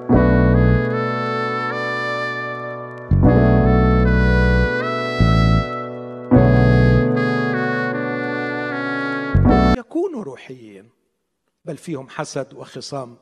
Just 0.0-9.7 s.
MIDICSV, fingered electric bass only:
0, 0, Header, 1, 2, 480
1, 0, Start_track
1, 0, Tempo, 779221
1, 74, Time_signature, 4, 2, 24, 8
1, 6004, End_track
2, 0, Start_track
2, 0, Title_t, "Fingered electric bass"
2, 0, Program_c, 0, 33
2, 86, Note_on_c, 0, 35, 87
2, 454, Note_off_c, 0, 35, 0
2, 1915, Note_on_c, 0, 30, 85
2, 1993, Note_off_c, 0, 30, 0
2, 1998, Note_on_c, 0, 35, 84
2, 2223, Note_off_c, 0, 35, 0
2, 2239, Note_on_c, 0, 35, 82
2, 2847, Note_off_c, 0, 35, 0
2, 3203, Note_on_c, 0, 33, 101
2, 3426, Note_off_c, 0, 33, 0
2, 3917, Note_on_c, 0, 35, 88
2, 4290, Note_off_c, 0, 35, 0
2, 5756, Note_on_c, 0, 30, 88
2, 5833, Note_off_c, 0, 30, 0
2, 5842, Note_on_c, 0, 35, 89
2, 6004, Note_off_c, 0, 35, 0
2, 6004, End_track
0, 0, End_of_file